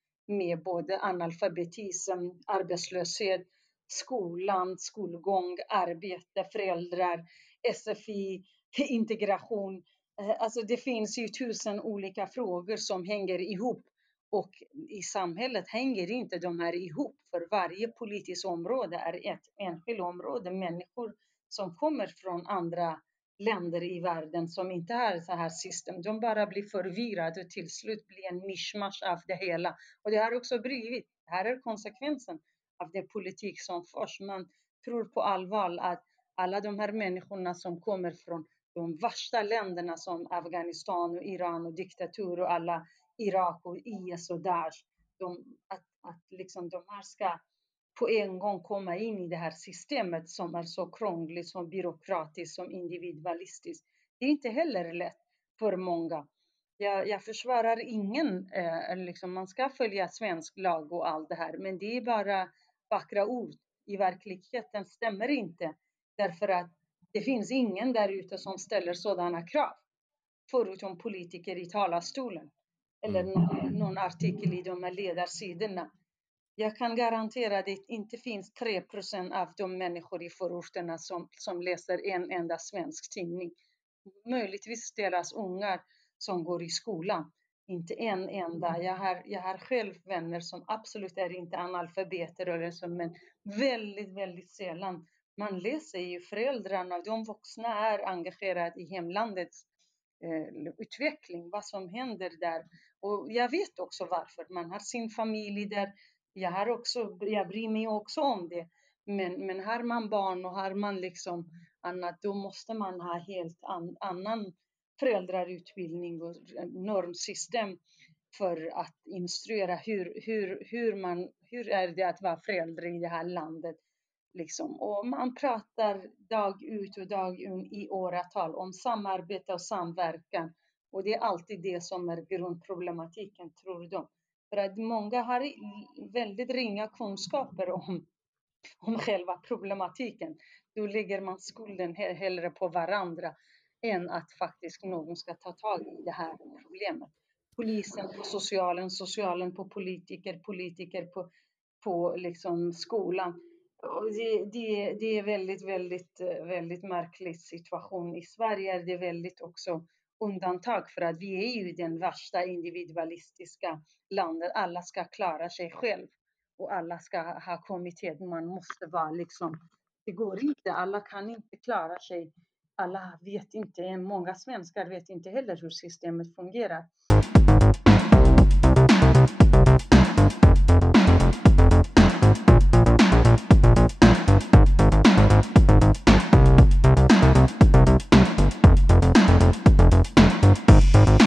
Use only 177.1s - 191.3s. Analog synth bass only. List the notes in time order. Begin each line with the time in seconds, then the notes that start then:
177.48 G#1
177.61 G#1
177.87 G#1
178.12 C2
178.64 C2
178.76 C2
179.02 C2
179.15 C2
179.53 C2
179.66 C2
179.92 C2
180.17 G1
180.43 F1
180.69 F1
180.81 F1
181.07 F1
181.20 F1
181.58 F1
181.71 F1
181.97 F1
182.22 G#1
182.48 A#1
182.74 A#1
182.86 A#1
183.12 A#1
183.25 A#1
183.63 A#1
183.76 A#1
184.02 A#1
184.27 G1
184.53 G#1
184.79 G#1
184.92 G#1
185.17 G#1
185.30 G#1
185.68 G#1
185.81 G#1
186.07 G#1
186.33 C2
186.84 C2
186.97 C2
187.22 C2
187.35 C2
187.74 C2
187.87 C2
188.12 C2
188.38 G1
188.64 F1
188.89 F1
189.02 F1
189.28 F1
189.40 F1
189.79 F1
189.92 F1
190.17 F1
190.43 G1
190.69 G#1
190.94 G#1
191.07 G#1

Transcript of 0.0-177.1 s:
med både analfabetism, arbetslöshet, skolan, skolgång, arbete, föräldrar, SFI, integration. Eh, alltså det finns ju tusen olika frågor som hänger ihop och i samhället hänger inte de här ihop för varje politiskt område är ett enskilt område. Människor som kommer från andra länder i världen som inte har så här system. De bara blir förvirrade och till slut blir en mischmasch av det hela. Och det har också blivit, det här är konsekvensen av den politik som förs. Man tror på allvar att alla de här människorna som kommer från de värsta länderna som Afghanistan och Iran och diktatur och alla Irak och IS och Daesh, de, att, att liksom de här ska på en gång komma in i det här systemet som är så krångligt, som byråkratiskt, som individualistiskt. Det är inte heller lätt för många. Jag, jag försvarar ingen, eh, liksom man ska följa svensk lag och allt det här, men det är bara vackra ord. i verkligheten stämmer inte. Därför att det finns ingen där ute som ställer sådana krav. Förutom politiker i talarstolen. Eller Mm. någon, någon artikel i de här ledarsidorna. Jag kan garantera att det inte finns 3% av de människor i förorterna som, som läser en enda svensk tidning. Möjligtvis deras ungar som går i skolan. Inte en enda. Jag har, jag har själv vänner som absolut är inte analfabeter eller så, men väldigt, väldigt sällan. Man läser ju föräldrarna, de vuxna är engagerade i hemlandets eh, utveckling, vad som händer där. Och jag vet också varför. Man har sin familj där. Jag, har också, jag bryr mig också om det. Men, men har man barn och har man liksom annat, då måste man ha helt an, annan föräldrarutbildning och normsystem för att instruera hur, hur, hur, man, hur är det att vara förälder i det här landet. Liksom. Och man pratar dag ut och dag in i åratal om samarbete och samverkan. Och det är alltid det som är grundproblematiken, tror de. För att många har väldigt ringa kunskaper om, om själva problematiken. Då lägger man skulden hellre på varandra än att faktiskt någon ska ta tag i det här problemet. Polisen på socialen, socialen på politiker, politiker på, på liksom skolan. Det, det, det är väldigt, väldigt, eh, väldigt märklig situation. I Sverige är det väldigt också undantag för att vi är ju den värsta individualistiska landet. Alla ska klara sig själv och alla ska ha kommit hit. Man måste vara liksom, det går inte, alla kan inte klara sig. Alla vet inte, många svenskar vet inte heller hur systemet fungerar.